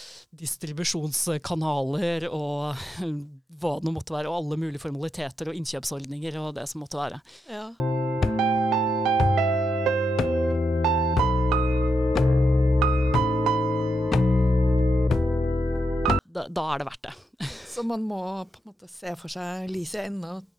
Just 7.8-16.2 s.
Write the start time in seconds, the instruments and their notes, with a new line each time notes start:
Already playing: upright bass C3, tonewheel organ E4 G4 C5, upright piano A5
7.89 cajon slap
8.22 upright bass A2, cajon slap
8.39 upright piano G5
8.54 cajon slap
8.72 upright piano A5
8.86 cajon slap
9.05 upright piano G5
9.20 upright bass G2, cajon bass
9.37 upright piano E5
9.52 cajon slap
9.85 upright piano C5, cajon slap
10.19 upright bass E2, cajon slap
10.51 cajon slap
10.84 upright piano A5, cajon slap
11.17 upright bass B1, tonewheel organ D#4 A4 C5, upright piano B5, cajon bass
11.50 upright piano D#6, cajon slap
11.83 cajon slap
12.15 upright bass C2, cajon slap
12.49 cajon slap
12.81 upright piano D#6, cajon slap
13.14 upright bass A1, upright piano B5, cajon bass
13.46 upright piano B5, cajon slap
13.80 cajon slap
14.12 upright bass B1, cajon slap
14.45 cajon slap
14.78 cajon slap
15.10 upright bass E1, tonewheel organ E4 G4 B4, cajon bass
15.44 cajon slap
15.75 cajon slap
16.05 upright bass F#1, upright piano D#6
16.10 upright piano E6, cajon slap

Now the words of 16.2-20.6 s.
Da, da er det verdt det. Så man må på en måte se for seg lyset i enden av